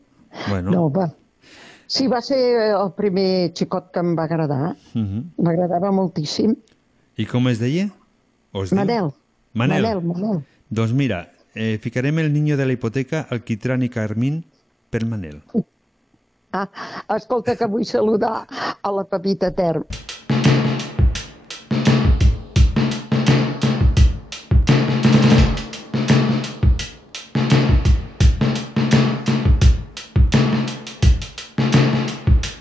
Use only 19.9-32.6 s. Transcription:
19.93 closed hi-hat
20.09 closed hi-hat
20.29 snare
20.44 snare, closed hi-hat
20.65 snare
20.79 closed hi-hat
20.99 kick
21.15 closed hi-hat
21.50 closed hi-hat
21.71 snare
21.85 snare, closed hi-hat
22.05 kick
22.20 kick, closed hi-hat
22.56 kick, closed hi-hat
22.76 snare
22.91 closed hi-hat
23.12 snare
23.27 snare, closed hi-hat
23.62 snare, closed hi-hat
23.81 kick
23.97 kick, closed hi-hat
24.32 closed hi-hat
24.51 kick
24.67 snare, closed hi-hat
24.88 snare
25.03 snare, closed hi-hat
25.13 snare, closed hi-hat
25.22 snare, closed hi-hat
25.30 snare, closed hi-hat
25.38 kick, closed hi-hat
25.57 closed hi-hat
25.73 closed hi-hat
25.94 snare
26.08 snare, closed hi-hat
26.29 snare
26.44 closed hi-hat
26.63 kick
26.79 closed hi-hat
27.15 closed hi-hat
27.35 snare
27.50 snare, closed hi-hat
27.69 kick
27.85 kick, closed hi-hat
28.20 kick, closed hi-hat
28.41 snare
28.55 closed hi-hat
28.76 snare
28.91 snare, closed hi-hat
29.26 snare, closed hi-hat
29.45 kick
29.61 kick, closed hi-hat
29.97 closed hi-hat
30.16 kick
30.32 snare, closed hi-hat
30.53 snare
30.68 closed hi-hat
30.87 closed hi-hat
31.02 kick, closed hi-hat
31.22 closed hi-hat
31.38 closed hi-hat
31.58 snare
31.72 snare, closed hi-hat
31.93 snare
32.08 closed hi-hat
32.27 kick
32.43 closed hi-hat

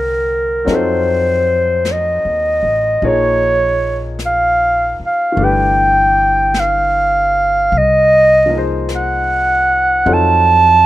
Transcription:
Already playing: C2 D3 G3 C4 F4 A#4
0.65 F2 F#3 C4 D#4, brush sweep, snare
0.69 F4 A4
0.75 C5
1.85 brush sweep, snare, hi-hat pedal
1.92 D#5
2.25 D#2
2.63 A1
3.02 A#1 F3 A#3 D#4 G#4 C#5, brush sweep
3.08 C#5
4.19 brush sweep, snare, hi-hat pedal
4.26 F5
5.00 muted upright bass stroke
5.06 F5
5.32 E3 A3
5.37 G1 D4 G4, brush sweep
5.43 B4 G5
6.54 brush sweep, snare, hi-hat pedal
6.60 F5
7.72 C2, brush sweep
7.78 D#5
8.46 F3 A#3
8.51 D#4 G#4
8.57 C5
8.89 brush sweep, snare, hi-hat pedal
8.96 F#5
10.05 F2 F#3 C4 D#4 F4 A4, brush sweep
10.13 A5

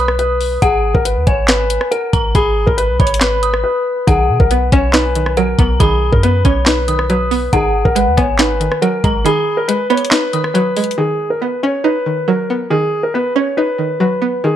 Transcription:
Already playing: B1 B4 D#6
0.08 cross-stick
0.19 B4, closed hi-hat
0.41 open hi-hat
0.62 G#1 G#4 F#5, kick, closed hi-hat
0.94 G#1 A#4, kick
1.05 B4, closed hi-hat
1.16 D#2
1.27 G#1 C#5 G#5, kick, closed hi-hat
1.48 B4, snare, clap, closed hi-hat
1.70 closed hi-hat
1.81 cross-stick
1.91 A#4 F#5, closed hi-hat
2.13 G#1 A#5, kick, closed hi-hat
2.35 G#1 G#4 B5, kick, closed hi-hat
2.67 G#1 A#4, kick
2.78 B4, closed hi-hat
2.89 B1
3.00 G#1 C#5 B5, kick, closed hi-hat
3.07 closed hi-hat
3.14 closed hi-hat
3.21 B4, snare, clap, closed hi-hat
3.43 D#6, closed hi-hat
3.54 cross-stick
3.64 B4
4.07 B1 D#3 G#4 F#5, kick, closed hi-hat
4.29 B2
4.40 B1 A#4, kick
4.51 B3 B4, closed hi-hat
4.72 B1 C#4 C#5 G#5, kick, closed hi-hat
4.93 D#4 B4, snare, clap, closed hi-hat
5.15 D#3, closed hi-hat
5.26 cross-stick
5.37 F#3 A#4 F#5, closed hi-hat
5.59 B1 B3 A#5, kick, closed hi-hat
5.80 B1 D#3 G#4 B5, kick, closed hi-hat
6.12 F#2 A#4, kick
6.23 B3 B4, closed hi-hat
6.45 B1 C#4 C#5 B5, kick, closed hi-hat
6.66 D#4 B4, snare, clap, closed hi-hat
6.88 D#3 D#6, closed hi-hat
6.99 cross-stick
7.10 F#3 B4, closed hi-hat
7.31 B3, open hi-hat
7.53 G#1 D#3 G#4 F#5, kick, closed hi-hat
7.85 G#1 A#4, kick
7.95 G#3 B4, closed hi-hat
8.07 D#2
8.17 G#1 B3 C#5 G#5, kick, closed hi-hat
8.39 D#4 B4, snare, clap, closed hi-hat
8.60 D#3, closed hi-hat
8.72 cross-stick
8.82 F#3 A#4 F#5, closed hi-hat
9.04 G#1 G#3 A#5, kick, closed hi-hat
9.25 D#3 G#4 B5, closed hi-hat
9.57 A#4
9.68 G#3 B4, closed hi-hat
9.90 B3 C#5 B5, closed hi-hat
9.97 closed hi-hat
10.05 closed hi-hat
10.11 D#4 B4, snare, clap, closed hi-hat
10.33 D#3 D#6, closed hi-hat
10.44 cross-stick
10.54 F#3 B4, closed hi-hat
10.77 G#3, closed hi-hat, open hi-hat
10.84 closed hi-hat
10.91 closed hi-hat
10.98 D#3 G#4
11.30 A#4
11.41 B3 B4
11.63 C#4 C#5
11.84 D#4 B4
12.06 D#3
12.28 F#3 A#4
12.50 B3
12.70 D#3 G#4
13.03 A#4
13.14 B3 B4
13.36 C#4 C#5
13.57 D#4 B4
13.78 D#3
14.00 F#3 B4
14.22 B3
14.44 D#3 G#4

